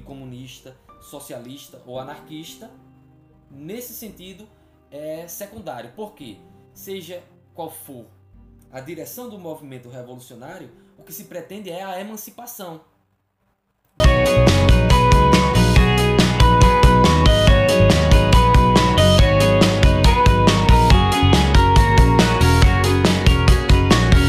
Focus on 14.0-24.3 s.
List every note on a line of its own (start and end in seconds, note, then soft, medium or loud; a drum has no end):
14.04 14.22 B1 medium
14.04 14.25 B2 medium
14.04 14.25 D#3 medium
14.04 14.25 F#3 medium
14.04 14.25 B3 medium
14.04 14.24 D#4 medium
14.04 14.25 F#4 medium
14.04 14.23 G#4 medium
14.04 14.90 C#5 medium
14.04 kick medium
14.04 closed hi-hat medium
14.25 14.46 F#3 soft
14.25 14.46 B3 soft
14.25 14.47 D#4 soft
14.25 14.46 G#4 soft
14.25 closed hi-hat medium
14.36 14.45 B1 medium
14.46 14.65 F#1 medium
14.46 14.68 B2 medium
14.46 14.68 D#3 medium
14.46 14.69 F#3 medium
14.46 14.68 B3 medium
14.46 14.67 D#4 medium
14.46 14.66 G#4 medium
14.46 snare medium
14.46 closed hi-hat medium
14.68 14.87 A#1 medium
14.68 14.88 F#3 soft
14.68 14.89 B3 soft
14.68 14.90 D#4 medium
14.68 14.89 G#4 medium
14.68 14.90 B4 medium
14.68 kick medium
14.68 closed hi-hat medium
14.89 15.08 B1 medium
14.89 15.11 F#3 medium
14.89 15.11 B3 medium
14.89 15.11 D#4 medium
14.89 15.10 G#4 medium
14.89 15.51 B4 medium
14.89 kick medium
14.89 closed hi-hat medium
15.11 15.48 C#2 medium
15.11 15.32 F#3 soft
15.11 15.32 B3 soft
15.11 15.33 D#4 medium
15.11 15.33 G#4 medium
15.11 kick medium
15.11 closed hi-hat medium
15.32 15.54 B2 medium
15.32 15.54 D#3 medium
15.32 15.54 F#3 medium
15.32 15.54 B3 medium
15.32 15.53 D#4 medium
15.32 15.55 F#4 soft
15.32 15.52 G#4 medium
15.32 15.54 C#5 medium
15.32 snare loud
15.32 closed hi-hat medium
15.53 15.73 A#1 medium
15.53 15.75 F#3 soft
15.53 15.76 B3 soft
15.53 15.76 D#4 soft
15.53 15.75 G#4 medium
15.53 15.76 B4 medium
15.53 open hi-hat medium
15.76 16.37 B1 medium
15.76 15.97 B2 medium
15.76 15.98 D#3 medium
15.76 15.97 F#3 medium
15.76 15.98 B3 medium
15.76 15.98 D#4 medium
15.76 15.98 F#4 medium
15.76 16.16 G#4 medium
15.76 15.96 G#4 medium
15.76 kick medium
15.76 closed hi-hat medium
15.97 16.18 F#3 soft
15.97 16.19 B3 soft
15.97 16.19 D#4 soft
15.97 16.19 G#4 soft
15.97 closed hi-hat medium
16.19 16.40 B2 medium
16.19 16.40 D#3 medium
16.19 16.41 F#3 medium
16.19 16.40 B3 medium
16.19 16.39 D#4 medium
16.19 16.38 G#4 medium
16.19 snare medium
16.19 closed hi-hat medium
16.39 16.67 A#1 medium
16.39 16.59 F#3 soft
16.39 16.61 B3 soft
16.39 16.62 D#4 soft
16.39 16.61 G#4 soft
16.39 16.60 B4 medium
16.39 16.62 B4 medium
16.39 kick medium
16.39 closed hi-hat medium
16.61 16.83 F#3 soft
16.61 16.83 B3 medium
16.61 16.83 D#4 medium
16.61 16.82 G#4 medium
16.61 17.26 B4 medium
16.61 kick medium
16.61 closed hi-hat medium
16.83 17.01 B1 medium
16.83 17.04 F#3 soft
16.83 17.05 B3 soft
16.83 17.04 D#4 soft
16.83 17.04 G#4 medium
16.83 17.04 B4 medium
16.83 kick medium
16.83 closed hi-hat medium
17.04 17.23 D#2 medium
17.04 17.26 B2 medium
17.04 17.26 D#3 medium
17.04 17.26 F#3 medium
17.04 17.26 B3 medium
17.04 17.25 D#4 medium
17.04 17.26 F#4 medium
17.04 17.24 G#4 medium
17.04 17.26 C#5 medium
17.04 snare loud
17.04 closed hi-hat medium
17.26 17.62 G#1 medium
17.26 17.46 F#3 soft
17.26 17.46 B3 soft
17.26 17.47 D#4 soft
17.26 17.47 G#4 medium
17.26 17.47 B4 medium
17.26 17.46 D#5 medium
17.26 kick medium
17.26 open hi-hat medium
17.46 17.68 G#2 medium
17.46 17.69 D#3 medium
17.46 17.69 F#3 medium
17.46 17.69 B3 medium
17.46 17.69 D#4 medium
17.46 17.69 F#4 medium
17.46 17.67 G#4 medium
17.46 18.33 C#5 medium
17.46 kick medium
17.46 closed hi-hat medium
17.68 17.91 F#3 soft
17.68 17.91 B3 soft
17.68 17.91 D#4 soft
17.68 17.90 G#4 soft
17.68 closed hi-hat medium
17.79 17.89 G#1 medium
17.90 18.09 D#2 medium
17.90 18.12 G#2 medium
17.90 18.12 D#3 medium
17.90 18.13 F#3 medium
17.90 18.12 B3 medium
17.90 18.11 D#4 medium
17.90 18.10 G#4 medium
17.90 snare medium
17.90 closed hi-hat medium
18.11 18.30 G#1 medium
18.11 18.31 F#3 soft
18.11 18.32 B3 soft
18.11 18.33 D#4 soft
18.11 18.33 G#4 medium
18.11 18.33 B4 medium
18.11 kick medium
18.11 closed hi-hat medium
18.32 18.51 A#1 medium
18.32 18.54 F#3 medium
18.32 18.55 B3 medium
18.32 18.54 D#4 medium
18.32 18.53 G#4 medium
18.32 18.97 B4 medium
18.32 kick medium
18.32 closed hi-hat medium
18.54 18.91 B1 medium
18.54 18.76 F#3 soft
18.54 18.76 B3 soft
18.54 18.76 D#4 soft
18.54 18.76 G#4 medium
18.54 kick medium
18.54 closed hi-hat medium
18.75 18.97 G#2 medium
18.75 18.98 D#3 medium
18.75 18.98 F#3 medium
18.75 18.98 B3 medium
18.75 18.98 D#4 medium
18.75 18.98 F#4 medium
18.75 18.96 G#4 medium
18.75 18.97 C#5 medium
18.75 snare medium
18.75 closed hi-hat medium
18.97 19.15 F#1 medium
18.97 19.18 F#3 soft
18.97 19.19 B3 soft
18.97 19.19 D#4 soft
18.97 19.19 G#4 soft
18.97 19.19 B4 medium
18.97 19.18 D#5 medium
18.97 open hi-hat medium
19.18 19.80 G#1 medium
19.18 19.41 G#2 medium
19.18 19.41 D#3 medium
19.18 19.41 F#3 medium
19.18 19.40 B3 medium
19.18 19.40 D#4 medium
19.18 19.40 F#4 medium
19.18 19.39 G#4 medium
19.18 20.05 C#5 medium
19.18 kick medium
19.18 closed hi-hat medium
19.40 19.62 F#3 soft
19.40 19.62 B3 soft
19.40 19.62 D#4 soft
19.40 19.62 G#4 soft
19.40 closed hi-hat medium
19.61 19.83 G#2 medium
19.61 19.83 D#3 medium
19.61 19.84 F#3 medium
19.61 19.84 B3 medium
19.61 19.83 D#4 medium
19.61 19.82 G#4 medium
19.61 snare medium
19.61 closed hi-hat medium
19.83 20.11 F#1 medium
19.83 20.02 F#3 soft
19.83 20.04 B3 medium
19.83 20.05 D#4 medium
19.83 20.05 G#4 medium
19.83 20.04 B4 medium
19.83 kick medium
19.83 closed hi-hat medium
20.04 20.26 F#3 medium
20.04 20.26 B3 medium
20.04 20.26 D#4 medium
20.04 20.24 G#4 medium
20.04 20.52 B4 medium
20.04 kick medium
20.04 closed hi-hat medium
20.26 20.63 G#1 medium
20.26 20.47 F#3 soft
20.26 20.48 B3 soft
20.26 20.48 D#4 medium
20.26 20.47 G#4 soft
20.26 20.47 B4 medium
20.26 kick medium
20.26 closed hi-hat medium
20.47 20.69 G#2 medium
20.47 20.69 D#3 medium
20.47 20.70 F#3 medium
20.47 20.70 B3 medium
20.47 20.69 D#4 medium
20.47 20.70 F#4 soft
20.47 20.68 G#4 medium
20.47 20.69 C#5 medium
20.47 snare medium
20.47 closed hi-hat medium
20.52 20.70 A#4 medium
20.69 20.87 A#1 medium
20.69 20.90 F#3 soft
20.69 20.91 B3 soft
20.69 20.91 D#4 soft
20.69 20.91 G#4 soft
20.69 20.91 A#4 medium
20.69 20.91 B4 medium
20.69 kick medium
20.69 open hi-hat medium
20.90 21.09 F#1 medium
20.90 21.12 F#3 medium
20.90 21.13 A#3 medium
20.90 21.13 C#4 medium
20.90 21.12 F#4 medium
20.90 21.54 G#4 medium
20.90 21.11 G#4 medium
20.90 kick medium
20.90 closed hi-hat medium
21.12 21.53 B3 medium
21.12 21.33 C#4 soft
21.12 21.34 F#4 soft
21.12 21.33 G#4 medium
21.12 closed hi-hat medium
21.22 21.32 F#1 medium
21.33 21.51 C#2 medium
21.33 21.55 F#3 medium
21.33 21.55 A#3 medium
21.33 21.55 C#4 medium
21.33 21.55 F#4 medium
21.33 21.54 G#4 medium
21.33 snare medium
21.33 closed hi-hat medium
21.55 21.73 F#1 medium
21.55 21.76 C#4 soft
21.55 21.77 F#4 soft
21.55 21.77 G#4 medium
21.55 23.87 A#4 medium
21.55 21.76 A#4 medium
21.55 kick medium
21.55 closed hi-hat medium
21.76 21.94 G#1 medium
21.76 21.98 A#3 medium
21.76 21.98 C#4 medium
21.76 21.98 F#4 medium
21.76 21.96 G#4 medium
21.76 kick medium
21.76 closed hi-hat loud
21.97 22.34 A#1 medium
21.97 22.19 C#4 soft
21.97 22.19 F#4 medium
21.97 22.19 G#4 medium
21.97 kick medium
21.97 closed hi-hat medium
22.19 22.40 F#3 medium
22.19 22.41 A#3 medium
22.19 22.41 C#4 medium
22.19 22.40 F#4 medium
22.19 22.38 G#4 medium
22.19 22.40 B4 medium
22.19 snare medium
22.19 closed hi-hat medium
22.40 22.59 E1 medium
22.40 22.62 C#4 soft
22.40 22.62 F#4 medium
22.40 22.62 G#4 medium
22.40 22.62 A#4 medium
22.40 open hi-hat medium
22.62 23.23 F#1 medium
22.62 22.84 F#3 medium
22.62 22.84 A#3 medium
22.62 22.84 C#4 medium
22.62 22.85 F#4 medium
22.62 22.82 G#4 medium
22.62 kick medium
22.62 closed hi-hat medium
22.84 23.25 B3 medium
22.84 23.05 C#4 soft
22.84 23.06 F#4 medium
22.84 23.05 G#4 medium
22.84 closed hi-hat medium
23.05 23.27 F#3 medium
23.05 23.27 A#3 medium
23.05 23.27 C#4 medium
23.05 23.27 F#4 medium
23.05 23.25 G#4 medium
23.05 snare medium
23.05 closed hi-hat medium
23.26 23.54 E1 medium
23.26 23.48 C#4 soft
23.26 23.49 F#4 medium
23.26 23.48 G#4 medium
23.26 23.47 A#4 medium
23.26 kick medium
23.26 closed hi-hat medium
23.48 23.69 A#3 medium
23.48 23.70 C#4 medium
23.48 23.69 F#4 medium
23.48 23.67 G#4 medium
23.48 kick medium
23.48 closed hi-hat medium
23.69 23.88 F#1 medium
23.69 23.90 C#4 medium
23.69 23.91 D#4 soft
23.69 23.90 F#4 medium
23.69 23.91 G#4 medium
23.69 23.90 B4 medium
23.69 kick medium
23.69 closed hi-hat medium
23.90 24.09 A#1 medium
23.90 24.12 F#3 medium
23.90 24.12 A#3 medium
23.90 24.13 C#4 medium
23.90 24.12 F#4 medium
23.90 24.11 G#4 medium
23.90 24.12 C#5 medium
23.90 snare loud
23.90 closed hi-hat medium
24.12 24.29 E1 medium
24.12 24.29 C#4 soft
24.12 24.29 F#4 medium
24.12 24.29 G#4 medium
24.12 24.29 A#4 medium
24.12 kick medium
24.12 open hi-hat medium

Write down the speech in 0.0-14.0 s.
comunista, socialista ou anarquista. Nesse sentido, é secundário, porque, seja qual for a direção do movimento revolucionário, o que se pretende é a emancipação o